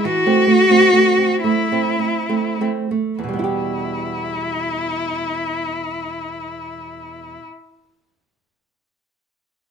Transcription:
0.04 E3 F#4
0.26 A3 C4
0.47 A3
0.70 A3 C4
0.93 A3 C4
1.18 C4
1.44 A3 E4
1.72 A3 C4
1.99 C4
2.29 A3 C4
2.61 A3 C4
2.91 A3
3.19 E2 E4
3.24 B2
3.29 G3
3.34 B3
3.39 E4
3.44 G4

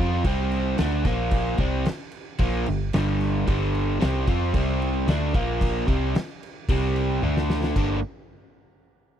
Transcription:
Already playing: F2 F3
0.00 C4 F4
0.24 C2 C3 G3 C4, kick, crash
0.52 crash
0.78 D2 D3 A3 D4, snare, crash
1.05 A#1 A#2 F3 A#3, kick, snare, crash
1.31 kick, crash
1.58 C2 C3 G3 C4, kick, crash
1.86 muted overdriven electric guitar stroke, muted fingered electric bass stroke, snare, crash
2.11 crash
2.38 A#1 A#2 F3 A#3, kick, crash
2.66 G1 G2 D3, crash
2.93 G1 G2 D3 G3, snare, crash
3.20 snare, crash
3.47 G1 G2 D3 G3, kick, crash
3.75 crash
4.00 C2 C3 G3 C4, snare, crash
4.27 F2 F3 C4 F4, kick, crash
4.54 C2 C3 G3 C4, kick, crash
4.82 crash
5.07 D2 D3 A3 D4, snare, crash
5.34 A#1 A#2 F3 A#3, kick, crash
5.61 kick, crash
5.88 C2 C3 G3 C4, kick, crash
6.15 muted overdriven electric guitar stroke, snare, crash
6.43 crash
6.69 C2 C3 G3 C4, kick, crash
6.96 crash
7.23 D2 D3 A3 D4, high tom
7.37 snare
7.50 snare
7.64 snare
7.76 G1 G2 D3 G3 A#3 D4, kick, crash

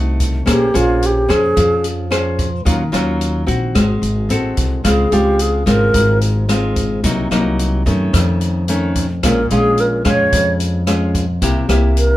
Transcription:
Already playing: C2 C3 A3 D#4 F#4
0.20 kick, closed hi-hat
0.46 A#1 A#3 C#4 G#4 C5, kick, cross-stick, closed hi-hat
0.51 G4
0.74 A#1 C#4 F4 G#4 C5, closed hi-hat
1.02 G4, closed hi-hat
1.28 F2 C#4 G#4 C5, kick, cross-stick, closed hi-hat
1.56 F2 F3, kick, closed hi-hat
1.84 closed hi-hat
2.10 C#4 G#4 C5, cross-stick, closed hi-hat
2.39 kick, closed hi-hat
2.65 D#2 D#3 F#3 C#4 F4, kick, closed hi-hat
2.92 D#2 F#3 C#4 F4, cross-stick, closed hi-hat
3.21 closed hi-hat
3.47 A#1 C4 F#4, kick, closed hi-hat
3.75 G#1 G#3, kick, cross-stick, closed hi-hat
4.02 G#1, closed hi-hat
4.29 A1 C4 F#4 A4, closed hi-hat
4.57 C2, kick, closed hi-hat
4.84 C#2 C#3 G#3 C4 F4 G#4, kick, cross-stick, closed hi-hat
5.11 C#2 G#3 C4 F4 G4, closed hi-hat
5.39 G#4, closed hi-hat
5.66 G#1 G#3 C4 F4 A#4, kick, cross-stick, closed hi-hat
5.94 G#1 G#2, kick, closed hi-hat
6.21 closed hi-hat
6.49 G#3 C4 F4, cross-stick, closed hi-hat
6.76 kick, closed hi-hat
7.04 C2 C3 F#3 A#3 D#4, kick, closed hi-hat
7.31 C2 F#3 A#3 D#4, cross-stick, closed hi-hat
7.59 closed hi-hat
7.86 F#2 D#3 A3 C#4, kick, closed hi-hat
8.13 F2, kick, cross-stick, closed hi-hat
8.41 closed hi-hat
8.68 D#3 A3 C#4, closed hi-hat
8.95 kick, closed hi-hat
9.23 A#1 A#2 G#3 C#4 F4 A#4, kick, cross-stick, closed hi-hat
9.50 A#1 G#3 C#4 F4 G#4, closed hi-hat
9.78 A#4, closed hi-hat
10.05 F2 G#3 C#4 F4 C#5, kick, cross-stick, closed hi-hat
10.33 F2, kick, closed hi-hat
10.60 closed hi-hat
10.87 G#3 C#4 F4, cross-stick, closed hi-hat
11.15 kick, closed hi-hat
11.42 C2 C3 A#3 E4 G4, kick, closed hi-hat
11.69 C2 A#3 E4 G4, cross-stick, closed hi-hat
11.97 A#4, closed hi-hat

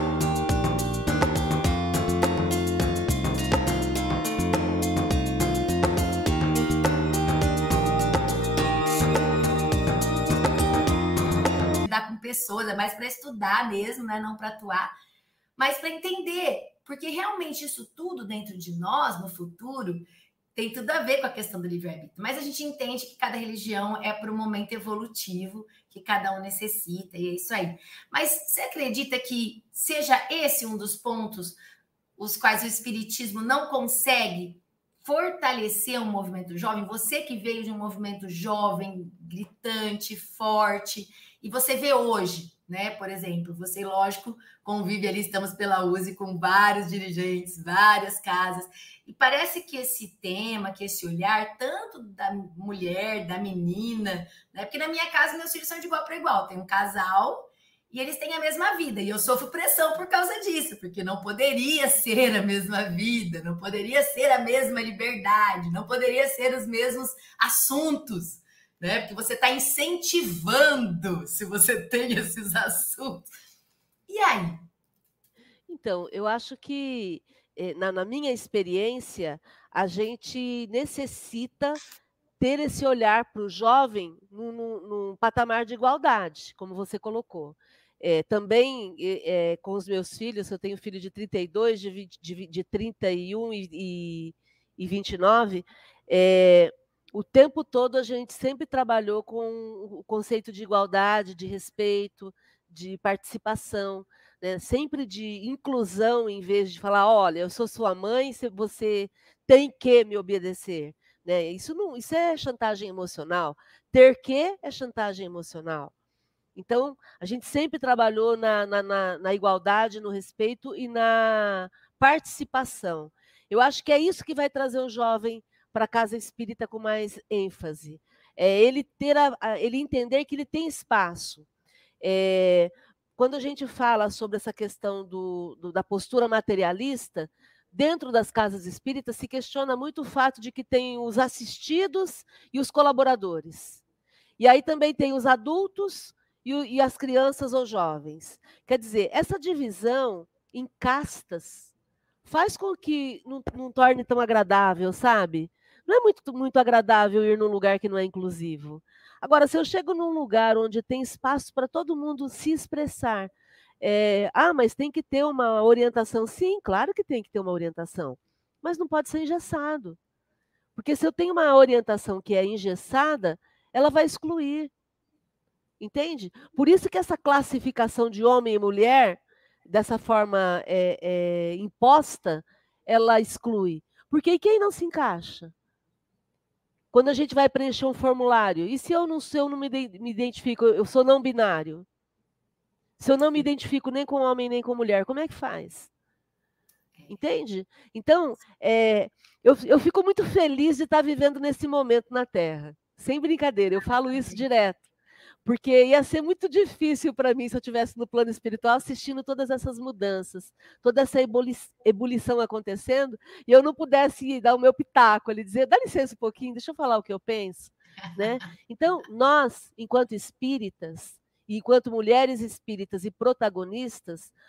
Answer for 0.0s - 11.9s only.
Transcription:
Already playing: D#2 D#3 A#3 D4 G4
0.21 G4, low conga, cabasa
0.36 cabasa
0.49 A#1 D4, kick, cabasa
0.64 low conga, cabasa
0.79 G4, cabasa
0.94 cabasa
1.07 D#2 D4, low conga, cabasa
1.21 kick, snare, cabasa
1.36 G4, kick, cabasa
1.51 low conga, cabasa
1.64 F2 F4, kick, cabasa
1.94 A3, low conga, cabasa
2.08 F2, cabasa
2.22 D#4, snare, cabasa
2.38 low conga
2.51 F4, cabasa
2.67 cabasa
2.80 D#4, kick, low conga, cabasa
2.96 cabasa
3.08 C2 F4, kick, cabasa
3.24 low conga, cabasa
3.34 D#4, cabasa
3.39 cabasa
3.44 cabasa
3.52 kick, snare, cabasa
3.67 F4, low conga, cabasa
3.82 cabasa
3.95 F2 F4, cabasa
4.10 low conga
4.25 A3, cabasa
4.38 F2, cabasa
4.53 D#4, snare, low conga, cabasa
4.82 F4, cabasa
4.97 low conga, cabasa
5.10 C2 D#4, kick, cabasa
5.26 cabasa
5.40 F4, low conga, cabasa
5.55 cabasa
5.68 F2 D#4, cabasa
5.83 kick, snare, low conga, cabasa
5.97 F4, kick, cabasa
6.13 cabasa
6.26 D#2 D#3 D#4 G4 A#4 G5 D#6, kick, cabasa
6.41 low conga
6.55 A#3, cabasa
6.70 D#2, cabasa
6.84 D4, snare, low conga, cabasa
7.13 G4, cabasa
7.28 low conga, cabasa
7.42 D4, kick, cabasa
7.57 cabasa
7.70 A#1 G4, kick, low conga, cabasa
7.86 cabasa
7.99 D4, cabasa
8.14 kick, snare, low conga, cabasa
8.28 G4, cabasa
8.44 cabasa
8.57 D#3 G4, low conga, cabasa
8.86 A#3, cabasa
8.90 cabasa
8.92 cabasa
8.94 cabasa
8.97 cabasa
8.99 D#2, low conga, cabasa
9.01 cabasa
9.14 D4, snare, cabasa
9.43 G4, low conga, cabasa
9.59 cabasa
9.72 A#1 D4, kick, cabasa
9.87 low conga, cabasa
10.01 G4, cabasa
10.16 cabasa
10.26 D#2 D4, cabasa
10.30 low conga, cabasa
10.35 cabasa
10.44 kick, snare, cabasa
10.58 G4, kick, cabasa
10.73 low conga, cabasa
10.87 F2 F4 D#5 A5, kick, cabasa
11.17 A3, low conga, cabasa
11.26 low conga
11.31 F2, cabasa
11.36 low conga
11.45 D#4, snare, cabasa
11.60 low conga
11.74 F4, cabasa

